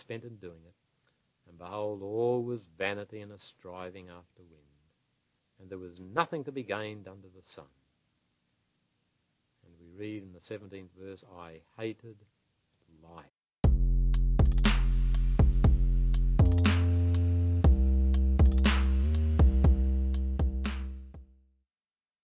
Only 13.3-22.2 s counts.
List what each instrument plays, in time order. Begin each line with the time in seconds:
13.64 808-style bass F1, kick, closed hi-hat
14.14 closed hi-hat
14.39 808-style bass F1, kick, closed hi-hat
14.46 closed hi-hat
14.52 closed hi-hat
14.58 closed hi-hat
14.64 snare, closed hi-hat
15.15 closed hi-hat
15.39 808-style bass F1, kick
15.64 808-style bass F1, kick, closed hi-hat
16.14 closed hi-hat
16.39 808-style bass F2, kick, closed hi-hat
16.45 closed hi-hat
16.52 closed hi-hat
16.58 closed hi-hat
16.64 snare, closed hi-hat
17.15 closed hi-hat
17.64 808-style bass C2, kick, closed hi-hat
18.14 closed hi-hat
18.39 808-style bass C2, kick, closed hi-hat
18.46 closed hi-hat
18.52 closed hi-hat
18.58 closed hi-hat
18.64 snare, closed hi-hat
19.02 808-style bass D#2
19.15 closed hi-hat
19.39 808-style bass C2, kick
19.64 808-style bass C2, kick, closed hi-hat
20.14 closed hi-hat
20.39 808-style bass C2, kick, closed hi-hat
20.64 snare, closed hi-hat
21.14 808-style bass C2, kick, closed hi-hat